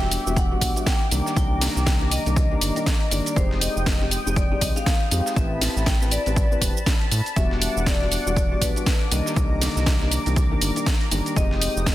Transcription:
Already playing: analog synth bass E1, analog synth pad E5 G5 D6, vibraphone G5
0.01 felt piano G3 B3 D4 F#4, snare
0.11 closed hi-hat, open hi-hat, shaker
0.26 analog synth bass E1, felt piano G3 B3 D4 F#4, shaker
0.36 vibraphone F#5, kick, closed hi-hat, shaker
0.51 felt piano G3 B3 D4 F#4
0.61 analog synth bass B1, kick, closed hi-hat, open hi-hat, shaker
0.76 felt piano G3 B3 D4 F#4, closed hi-hat, shaker
0.86 vibraphone G5, kick, snare, closed hi-hat, shaker
1.11 analog synth bass C2, felt piano D#3 G3 A#3 D4, analog synth pad A#5, closed hi-hat, open hi-hat, shaker
1.26 snare, shaker
1.36 analog synth bass C2, felt piano D#3 G3 A#3 D4, vibraphone G5, kick, closed hi-hat, shaker
1.61 snare, open hi-hat, shaker
1.76 analog synth bass C2, snare, shaker
1.86 kick, snare, closed hi-hat, shaker
2.01 felt piano D#3 G3 A#3 D4, snare
2.11 vibraphone D#5, closed hi-hat, open hi-hat, shaker
2.26 analog synth bass C2, felt piano D#3 G3 A#3 D4, closed hi-hat, shaker
2.36 kick, closed hi-hat, shaker
2.51 felt piano D#3 G3 A#3 D4
2.61 analog synth bass G1, closed hi-hat, open hi-hat, shaker
2.76 felt piano D#3 G3 A#3 D4, closed hi-hat, shaker
2.86 kick, snare, closed hi-hat, shaker
3.01 closed hi-hat
3.11 analog synth bass G1, felt piano D#3 G3 A#3 D4, vibraphone D5, closed hi-hat, open hi-hat, shaker
3.26 closed hi-hat, shaker
3.36 analog synth bass F1, felt piano G#3 C4 D#4 G4, vibraphone C5, analog synth pad G5 D#6, kick, closed hi-hat, shaker
3.51 snare
3.61 vibraphone D#5, closed hi-hat, open hi-hat, shaker
3.76 analog synth bass F1, shaker
3.86 kick, snare, closed hi-hat, shaker
4.01 felt piano G#3 C4 D#4 G4, snare
4.11 closed hi-hat, open hi-hat, shaker
4.26 analog synth bass F1, felt piano G#3 C4 D#4 G4, shaker
4.36 vibraphone D5, kick, closed hi-hat, shaker
4.51 felt piano G#3 C4 D#4 G4
4.61 analog synth bass C2, vibraphone D#5, kick, closed hi-hat, open hi-hat, shaker
4.76 felt piano G#3 C4 D#4 G4, vibraphone F5, closed hi-hat, shaker
4.86 kick, snare, closed hi-hat, shaker
5.11 analog synth bass F2, felt piano G#3 C4 D#4 G4, closed hi-hat, open hi-hat, shaker
5.26 snare, shaker
5.36 analog synth bass A1, felt piano C4 E4 G4 B4, vibraphone E5, analog synth pad A5 B5, kick, closed hi-hat, shaker
5.61 snare, open hi-hat, shaker
5.76 analog synth bass A1, snare, shaker
5.86 vibraphone G5, kick, snare, closed hi-hat, shaker
6.01 felt piano C4 E4 G4 B4, snare, shaker
6.11 vibraphone D5, closed hi-hat, open hi-hat, shaker
6.26 analog synth bass A1, felt piano C4 E4 G4 B4, closed hi-hat, shaker
6.36 kick, closed hi-hat, shaker
6.51 felt piano C4 E4 G4 B4, shaker
6.61 analog synth bass E1, felt piano C4 E4 G4 B4, kick, open hi-hat, shaker
6.77 shaker
6.86 kick, snare, closed hi-hat, shaker
7.01 closed hi-hat
7.11 analog synth bass A2, closed hi-hat, open hi-hat, shaker
7.26 closed hi-hat, shaker
7.36 analog synth bass E1, felt piano G3 B3 D4 F#4, vibraphone E5, analog synth pad F#5 D6, kick, closed hi-hat, shaker
7.51 snare
7.62 closed hi-hat, open hi-hat, shaker
7.76 analog synth bass E1, shaker
7.86 vibraphone D5, kick, snare, closed hi-hat, shaker
8.01 felt piano G3 B3 D4 F#4, snare
8.12 closed hi-hat, open hi-hat, shaker
8.26 analog synth bass E1, felt piano G3 B3 D4 F#4, shaker
8.36 vibraphone D5, kick, closed hi-hat, shaker
8.51 felt piano G3 B3 D4 F#4
8.61 analog synth bass B1, vibraphone B4, kick, closed hi-hat, open hi-hat, shaker
8.76 felt piano G3 B3 D4 F#4, closed hi-hat, shaker
8.86 kick, snare, closed hi-hat, shaker
9.11 analog synth bass C2, felt piano D#3 G3 A#3 D4, vibraphone D#5, analog synth pad A#5, closed hi-hat, open hi-hat, shaker
9.26 snare, shaker
9.36 analog synth bass C2, felt piano D3 D#3 G3 A#3, kick, closed hi-hat, shaker
9.61 snare, open hi-hat, shaker
9.76 analog synth bass C2, snare, shaker
9.86 kick, snare, closed hi-hat, shaker
10.01 felt piano D#3 G3 A#3 D4, snare
10.11 closed hi-hat, open hi-hat, shaker
10.26 analog synth bass C2, felt piano D#3 G3 A#3 D4, closed hi-hat, shaker
10.36 kick, closed hi-hat, shaker
10.51 felt piano D#3 G3 A#3 D4
10.61 analog synth bass G1, closed hi-hat, open hi-hat, shaker
10.76 felt piano D#3 G3 A#3 D4, closed hi-hat, shaker
10.86 kick, snare, closed hi-hat, shaker
11.01 closed hi-hat
11.11 analog synth bass G1, felt piano D#3 G3 A#3 D4, closed hi-hat, open hi-hat, shaker
11.26 closed hi-hat, shaker
11.36 analog synth bass F1, felt piano C4 D#4 G4, vibraphone D#5, analog synth pad G5 D#6, kick, closed hi-hat, shaker
11.51 snare
11.61 closed hi-hat, open hi-hat, shaker
11.76 analog synth bass F1, shaker
11.86 kick, snare, closed hi-hat, shaker

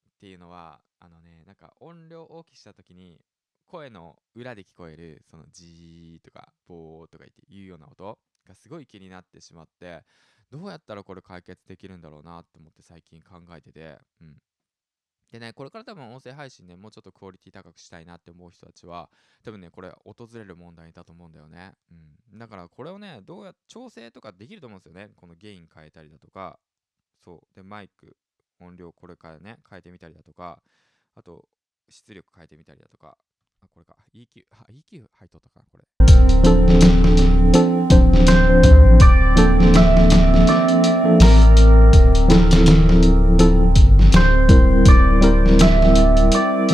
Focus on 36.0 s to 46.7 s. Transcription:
Already playing: ambient pad C4, hammered dulcimer A#4 C5
36.08 sub bass D1, kick, closed hi-hat
36.29 closed hi-hat
36.43 tine electric piano F3 C4 D4 A4, closed hi-hat
36.68 snare
36.81 snare, closed hi-hat
37.04 snare
37.17 snare, closed hi-hat
37.53 tine electric piano F3 C4 D4 A4, closed hi-hat
37.90 sub bass D1, tine electric piano F3 C4 D4 C5, kick, closed hi-hat
38.11 sub bass D1, snare
38.27 hammered dulcimer C5, snare, closed hi-hat
38.48 tine electric piano F3 C4 D4 C5
38.63 sub bass D2, kick, closed hi-hat
38.84 sub bass A1
39.00 hammered dulcimer D5, kick, closed hi-hat
39.36 tine electric piano F3 A#3 D4 A4, closed hi-hat
39.60 snare
39.74 hammered dulcimer E5, snare, closed hi-hat
39.97 snare
40.10 snare, closed hi-hat
40.34 snare
40.47 hammered dulcimer D5, snare, closed hi-hat
40.68 closed hi-hat
40.84 closed hi-hat
41.04 tine electric piano F3 A#3 D4 A4
41.20 sub bass A1, hammered dulcimer A#4, snare, open hi-hat
41.42 closed hi-hat
41.57 closed hi-hat
41.93 sub bass D1, kick, closed hi-hat
42.15 closed hi-hat
42.28 tine electric piano F3 C4 E4 A4, snare, closed hi-hat
42.51 snare, closed hi-hat
42.66 snare, closed hi-hat
42.89 snare
43.03 closed hi-hat
43.39 tine electric piano F3 C4 E4 A4, closed hi-hat
43.75 sub bass G1, kick, closed hi-hat
43.99 snare
44.12 sub bass D1, hammered dulcimer C5, snare, closed hi-hat
44.48 tine electric piano G3 C4 E4 A#4, kick, closed hi-hat
44.85 sub bass D1, ambient pad C4, hammered dulcimer D5, kick, closed hi-hat
45.21 tine electric piano G3 C4 E4 A#4, closed hi-hat
45.46 snare
45.59 hammered dulcimer E5, snare, closed hi-hat
45.82 snare
45.95 closed hi-hat
46.17 closed hi-hat
46.32 hammered dulcimer D5, closed hi-hat
46.69 snare, closed hi-hat

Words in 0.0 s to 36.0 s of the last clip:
ていうのはあのねなんか音量大きくした時に声の裏で聞こえるそのジーとかボーとか言って言うような音がすごい気になってしまってどうやったらこれ解決できるんだろうなって思って最近考えててうん。でねこれから多分音声配信ねもうちょっとクオリティ高くしたいなって思う人たちは多分ねこれ訪れる問題だと思うんだよね。うん。だからこれをねどうや調整とかできると思うんですよね。このゲイン変えたりだとか。そう。でマイク音量これからね変えてみたりだとかあと出力変えてみたりだとかあこれか。EQ あ EQ 入っとったかなこれ。